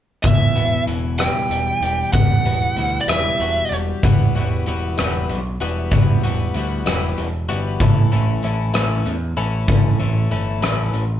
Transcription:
0.23 0.45 E1 medium
0.23 2.14 E2 medium
0.23 0.83 E5 medium
0.23 kick medium
0.23 closed hi-hat medium
0.56 0.76 E1 medium
0.56 2.14 B2 medium
0.56 closed hi-hat medium
0.87 1.28 E1 medium
0.87 2.45 E3 medium
0.87 closed hi-hat medium
1.19 1.81 G3 medium
1.19 2.10 G5 medium
1.19 cross-stick medium
1.19 closed hi-hat medium
1.49 1.70 E1 medium
1.49 closed hi-hat medium
1.81 2.02 E1 medium
1.81 3.08 G3 medium
1.81 closed hi-hat medium
2.13 2.34 E1 medium
2.13 3.72 E2 medium
2.13 3.04 F#5 medium
2.13 kick loud
2.13 closed hi-hat medium
2.44 2.65 E1 medium
2.44 4.03 B2 medium
2.44 closed hi-hat medium
2.76 2.97 D2 medium
2.76 4.02 E3 medium
2.76 closed hi-hat medium
3.01 3.08 D5 medium
3.07 3.28 E1 medium
3.07 3.71 G3 medium
3.07 3.75 E5 medium
3.07 cross-stick medium
3.07 closed hi-hat medium
3.40 3.60 E1 medium
3.40 4.04 F#4 medium
3.40 closed hi-hat medium
3.71 3.91 E1 medium
3.71 4.03 G3 medium
3.71 closed hi-hat medium
4.03 4.30 E1 medium
4.03 4.35 E3 medium
4.03 4.35 G3 medium
4.03 4.35 B3 medium
4.03 4.35 F#4 medium
4.03 kick loud
4.03 closed hi-hat medium
4.35 4.62 E1 medium
4.35 4.66 E3 medium
4.35 4.66 G3 medium
4.35 4.66 B3 medium
4.35 4.67 F#4 medium
4.35 closed hi-hat medium
4.66 4.94 E1 medium
4.66 4.98 E3 medium
4.66 4.98 G3 medium
4.66 4.98 B3 medium
4.66 4.97 F#4 medium
4.66 closed hi-hat medium
4.98 5.26 E1 medium
4.98 5.40 E3 medium
4.98 5.39 G3 medium
4.98 5.39 B3 medium
4.98 5.39 F#4 medium
4.98 cross-stick medium
4.98 closed hi-hat medium
5.29 5.57 B1 medium
5.29 closed hi-hat medium
5.60 5.88 E1 medium
5.60 5.91 E3 medium
5.60 5.91 G3 medium
5.60 5.92 B3 medium
5.60 5.92 F#4 medium
5.60 closed hi-hat medium
5.91 6.19 E1 medium
5.91 6.23 E3 medium
5.91 6.24 G3 medium
5.91 6.23 B3 medium
5.91 6.23 F#4 medium
5.91 kick loud
5.91 closed hi-hat medium
6.23 6.51 E1 medium
6.23 6.54 E3 medium
6.23 6.54 G3 medium
6.23 6.55 B3 medium
6.23 6.55 F#4 medium
6.23 closed hi-hat medium
6.54 6.82 D2 medium
6.54 6.87 E3 medium
6.54 6.86 G3 medium
6.54 6.86 B3 medium
6.54 6.85 F#4 medium
6.54 closed hi-hat medium
6.86 7.13 E1 medium
6.86 7.28 E3 medium
6.86 7.28 G3 medium
6.86 7.28 B3 medium
6.86 7.27 F#4 medium
6.86 cross-stick loud
6.86 closed hi-hat medium
7.18 7.45 E1 medium
7.18 closed hi-hat medium
7.49 7.76 G1 medium
7.49 7.79 E3 medium
7.49 7.81 G3 medium
7.49 7.81 B3 medium
7.49 7.80 F#4 medium
7.49 closed hi-hat medium
7.80 8.07 A1 medium
7.80 8.12 E3 medium
7.80 8.12 A3 medium
7.80 8.11 C#4 medium
7.80 8.11 E4 medium
7.80 kick loud
7.80 closed hi-hat medium
8.12 8.39 A1 medium
8.12 8.42 E3 medium
8.12 8.43 A3 medium
8.12 8.43 C#4 medium
8.12 8.43 E4 medium
8.12 closed hi-hat medium
8.43 8.71 A1 medium
8.43 8.74 E3 medium
8.43 8.74 A3 medium
8.43 8.73 C#4 medium
8.43 8.72 E4 medium
8.43 closed hi-hat medium
8.74 9.02 A1 medium
8.74 9.15 E3 medium
8.74 9.15 A3 medium
8.74 9.15 C#4 medium
8.74 9.15 E4 medium
8.74 cross-stick medium
8.74 closed hi-hat medium
9.06 9.33 E2 medium
9.06 closed hi-hat medium
9.37 9.64 A1 medium
9.37 9.67 E3 medium
9.37 9.67 A3 medium
9.37 9.67 C#4 medium
9.37 9.68 E4 medium
9.37 closed hi-hat medium
9.68 9.95 A1 medium
9.68 9.99 E3 medium
9.68 9.99 A3 medium
9.68 9.98 C#4 medium
9.68 9.98 E4 medium
9.68 kick loud
9.68 closed hi-hat medium
9.99 10.26 A1 medium
9.99 10.30 E3 medium
9.99 10.30 A3 medium
9.99 10.31 C#4 medium
9.99 10.31 E4 medium
9.99 closed hi-hat medium
10.31 10.58 G1 medium
10.31 10.62 E3 medium
10.31 10.62 A3 medium
10.31 10.61 C#4 medium
10.31 10.61 E4 medium
10.31 closed hi-hat medium
10.61 10.89 A1 medium
10.61 11.03 E3 medium
10.61 11.03 A3 medium
10.61 11.03 C#4 medium
10.61 11.03 E4 medium
10.61 cross-stick loud
10.61 closed hi-hat medium
10.93 11.20 A1 medium
10.93 closed hi-hat medium

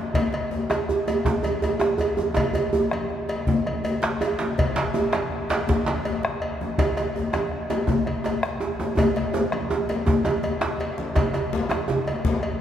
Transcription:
0.14 bombo low loud
0.14 cowbell medium
0.14 djembe bass medium
0.14 low conga medium
0.33 cowbell soft
0.33 djembe slap soft
0.51 djembe tone medium
0.70 bombo rim medium
0.70 cowbell soft
0.70 djembe tone loud
0.70 high conga medium
0.88 bombo rim soft
0.88 djembe bass medium
1.08 cowbell soft
1.08 djembe slap medium
1.08 djembe tone medium
1.08 djembe bass medium
1.25 bombo rim soft
1.25 bombo low medium
1.25 djembe tone loud
1.25 high conga soft
1.25 djembe bass medium
1.25 low conga medium
1.43 cowbell soft
1.43 high conga medium
1.43 djembe bass medium
1.62 cowbell soft
1.62 djembe tone medium
1.62 djembe bass medium
1.80 bombo rim medium
1.80 djembe slap medium
1.80 djembe tone loud
1.80 high conga soft
1.98 cowbell soft
1.98 djembe bass medium
2.17 bombo rim soft
2.17 djembe tone medium
2.17 high conga medium
2.17 djembe bass medium
2.34 bombo low medium
2.34 cowbell medium
2.34 djembe slap soft
2.34 djembe tone loud
2.34 djembe bass medium
2.34 low conga medium
2.53 cowbell soft
2.53 djembe slap medium
2.53 djembe bass medium
2.73 djembe tone medium
2.73 djembe bass medium
2.91 bombo rim medium
2.91 cowbell soft
2.91 high conga medium
3.10 bombo rim soft
3.10 djembe slap soft
3.29 cowbell soft
3.29 djembe slap medium
3.29 high conga soft
3.47 bombo low medium
3.47 djembe bass medium
3.47 low conga medium
3.66 bombo rim soft
3.66 cowbell soft
3.66 high conga medium
3.84 cowbell soft
3.84 djembe tone medium
4.02 bombo rim medium
4.02 djembe slap medium
4.21 cowbell medium
4.21 djembe tone medium
4.21 high conga soft
4.39 djembe slap medium
4.39 djembe tone medium
4.39 high conga medium
4.58 bombo low loud
4.58 cowbell medium
4.58 djembe slap soft
4.58 djembe bass medium
4.58 low conga medium
4.76 cowbell soft
4.76 djembe slap medium
4.76 djembe slap loud
4.94 djembe tone medium
5.13 bombo rim medium
5.13 cowbell medium
5.13 djembe slap medium
5.13 high conga medium
5.31 bombo rim soft
5.31 djembe slap soft
5.49 cowbell soft
5.49 djembe slap medium
5.49 djembe slap loud
5.49 djembe tone medium
5.49 high conga soft
5.68 bombo low loud
5.68 djembe tone medium
5.68 djembe bass medium
5.68 low conga medium
5.86 bombo rim soft
5.86 cowbell soft
5.86 djembe slap medium
5.86 high conga medium
6.05 cowbell soft
6.05 djembe tone medium
6.23 bombo rim medium
6.23 djembe slap medium
6.42 cowbell medium
6.61 djembe tone medium
6.61 high conga medium
6.78 bombo low loud
6.78 cowbell medium
6.78 djembe slap soft
6.78 djembe tone medium
6.78 djembe bass medium
6.78 low conga medium
6.97 cowbell soft
6.97 djembe slap medium
6.97 djembe tone medium
7.16 djembe tone medium
7.33 bombo rim medium
7.33 cowbell soft
7.33 djembe tone medium
7.33 high conga medium
7.51 bombo rim soft
7.51 djembe slap soft
7.70 cowbell soft
7.70 djembe slap medium
7.70 djembe tone medium
7.70 high conga soft
7.87 bombo low medium
7.87 djembe tone medium
7.87 djembe bass medium
7.87 low conga medium
8.06 bombo rim soft
8.06 cowbell soft
8.06 high conga medium
8.24 cowbell soft
8.24 djembe tone medium
8.43 bombo rim medium
8.43 djembe slap medium
8.60 djembe tone medium
8.60 high conga soft
8.80 djembe tone medium
8.80 high conga medium
8.80 djembe tone medium
8.97 bombo low loud
8.97 cowbell medium
8.97 djembe tone loud
8.97 low conga medium
8.97 djembe bass medium
9.16 bombo rim soft
9.16 cowbell soft
9.16 djembe slap medium
9.34 djembe slap soft
9.34 djembe tone medium
9.34 djembe tone loud
9.34 high conga soft
9.52 bombo rim medium
9.52 cowbell soft
9.52 high conga medium
9.70 djembe tone loud
9.89 cowbell soft
9.89 djembe slap medium
9.89 djembe tone medium
10.06 bombo low medium
10.06 djembe tone loud
10.06 djembe bass medium
10.06 low conga medium
10.25 bombo rim soft
10.25 cowbell soft
10.25 djembe tone loud
10.25 high conga medium
10.43 cowbell soft
10.43 djembe slap soft
10.43 djembe tone medium
10.43 high conga soft
10.61 bombo rim medium
10.61 djembe slap medium
10.61 djembe bass soft
10.80 cowbell soft
10.80 djembe slap medium
10.98 bombo rim soft
10.98 djembe slap medium
10.98 high conga medium
11.15 bombo rim soft
11.15 bombo low medium
11.15 cowbell medium
11.15 djembe slap soft
11.15 djembe tone loud
11.15 djembe bass medium
11.15 low conga medium
11.34 cowbell soft
11.34 djembe slap soft
11.34 djembe tone medium
11.53 djembe slap medium
11.53 djembe tone medium
11.53 high conga soft
11.69 bombo rim medium
11.69 cowbell soft
11.69 djembe tone loud
11.69 high conga medium
11.88 bombo rim soft
11.88 djembe tone medium
11.88 low conga medium
12.07 cowbell soft
12.07 djembe tone medium
12.25 bombo low loud
12.25 djembe slap medium
12.25 djembe bass medium
12.43 cowbell soft
12.43 djembe slap soft
12.43 high conga medium

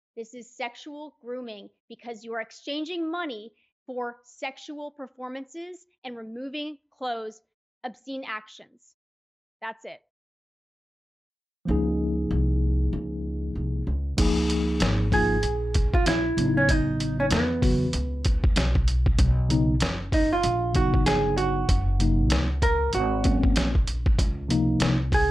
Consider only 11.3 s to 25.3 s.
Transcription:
11.65 12.28 C#2 medium
11.65 13.82 F3 medium
11.65 13.83 A#3 medium
11.65 13.84 D#4 medium
11.71 13.84 G#4 medium
12.31 12.90 C2 medium
12.93 13.52 C#2 medium
13.55 13.85 C2 medium
13.87 14.17 C#2 medium
14.17 14.78 C#2 medium
14.17 15.06 F3 medium
14.17 15.07 A#3 medium
14.17 15.07 D#4 medium
14.17 15.08 G#4 medium
14.17 kick loud
14.17 closed hi-hat medium
14.17 crash medium
14.50 closed hi-hat medium
14.80 15.40 G#1 medium
14.80 snare loud
14.80 closed hi-hat medium
15.11 15.35 F3 medium
15.11 15.36 A#3 medium
15.11 15.36 D#4 medium
15.11 15.36 F4 medium
15.11 15.96 G#4 medium
15.11 kick medium
15.11 open hi-hat soft
15.43 16.03 A#1 medium
15.43 closed hi-hat medium
15.74 kick medium
15.74 closed hi-hat medium
15.94 16.06 F4 medium
15.94 kick loud
16.06 16.36 A#1 medium
16.06 16.57 E4 medium
16.06 snare loud
16.06 closed hi-hat medium
16.37 17.27 A1 medium
16.37 17.38 C#3 medium
16.37 17.38 F#3 medium
16.37 17.39 B3 medium
16.37 16.46 D4 medium
16.37 closed hi-hat medium
16.46 17.43 D#4 medium
16.57 16.70 C#4 medium
16.69 17.19 D#4 medium
16.69 kick loud
16.69 closed hi-hat medium
17.00 closed hi-hat medium
17.20 17.25 C#4 medium
17.31 17.90 E2 medium
17.31 18.53 B3 medium
17.31 snare loud
17.31 closed hi-hat medium
17.61 17.85 C#3 medium
17.61 17.86 F#3 medium
17.61 17.86 B3 medium
17.61 17.87 F#4 medium
17.61 kick medium
17.61 open hi-hat soft
17.93 18.53 C#2 medium
17.93 closed hi-hat medium
18.25 kick medium
18.25 closed hi-hat medium
18.44 kick medium
18.56 19.15 B1 medium
18.56 snare loud
18.56 closed hi-hat medium
18.75 kick medium
18.88 closed hi-hat medium
19.06 kick medium
19.19 19.78 B1 loud
19.19 kick loud
19.19 closed hi-hat medium
19.49 19.73 C#3 medium
19.49 19.73 F#3 medium
19.49 19.74 B3 medium
19.49 19.74 D#4 medium
19.49 closed hi-hat medium
19.80 20.40 F#1 medium
19.80 snare loud
19.80 closed hi-hat medium
20.12 20.30 D#4 medium
20.12 kick medium
20.12 open hi-hat soft
20.33 20.76 F4 medium
20.43 21.03 A#1 medium
20.43 closed hi-hat medium
20.74 21.63 C#3 medium
20.74 21.63 F#3 medium
20.74 21.64 B3 medium
20.74 21.64 D#4 medium
20.74 21.04 F#4 medium
20.74 kick medium
20.74 closed hi-hat medium
20.94 kick medium
21.06 21.66 G1 medium
21.06 21.37 G#4 medium
21.06 snare loud
21.06 closed hi-hat medium
21.37 22.62 F#4 medium
21.37 closed hi-hat medium
21.69 22.31 F#1 loud
21.69 kick medium
21.69 closed hi-hat medium
21.99 22.45 C3 medium
21.99 22.46 F#3 medium
21.99 22.46 A#3 medium
21.99 22.47 D#4 medium
21.99 closed hi-hat medium
22.30 22.90 C#2 medium
22.30 snare loud
22.30 closed hi-hat medium
22.62 22.94 A#4 medium
22.62 kick medium
22.62 closed hi-hat medium
22.93 23.53 G#1 medium
22.93 23.53 F#4 medium
22.93 closed hi-hat medium
23.24 23.70 F#3 medium
23.24 23.71 A#3 medium
23.24 23.70 C4 medium
23.24 23.71 C#4 medium
23.24 kick medium
23.24 closed hi-hat medium
23.43 kick medium
23.56 24.15 A#1 medium
23.56 snare loud
23.56 closed hi-hat medium
23.75 kick medium
23.87 closed hi-hat medium
24.06 kick medium
24.19 24.78 C#2 loud
24.19 kick loud
24.19 closed hi-hat medium
24.48 24.95 C3 medium
24.48 24.95 F3 medium
24.48 24.96 A#3 medium
24.48 24.96 D#4 medium
24.48 closed hi-hat medium
24.80 25.31 C2 medium
24.80 snare loud
24.80 closed hi-hat medium
25.12 25.31 G#4 medium
25.12 kick medium
25.12 open hi-hat soft

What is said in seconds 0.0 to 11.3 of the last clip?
This is sexual grooming because you are exchanging money for sexual performances and removing clothes, obscene actions. That's it.